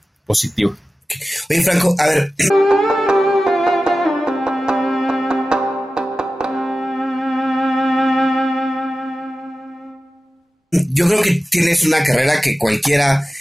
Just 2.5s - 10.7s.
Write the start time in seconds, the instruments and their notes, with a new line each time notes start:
Already playing: shamisen G3 D4, horsehead fiddle G4
2.69 shamisen G3 D4, horsehead fiddle A4
2.90 shamisen G3 D4
3.06 shamisen C3 G3, horsehead fiddle G4
3.46 shamisen C3 G3, horsehead fiddle F4
3.67 shamisen C3 G3
3.86 shamisen C3 G3, horsehead fiddle F4
4.07 horsehead fiddle D4
4.26 shamisen C3 G3, horsehead fiddle C4
4.47 shamisen C3 G3
4.68 shamisen C3 G3
5.09 shamisen C3 G3
5.30 shamisen C3 G3
5.51 shamisen C3 G3
5.97 shamisen C3 G3
6.19 shamisen C3 G3
6.41 shamisen C3 G3, horsehead fiddle C4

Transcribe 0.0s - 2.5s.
positiva. Oye, Franco, a ver,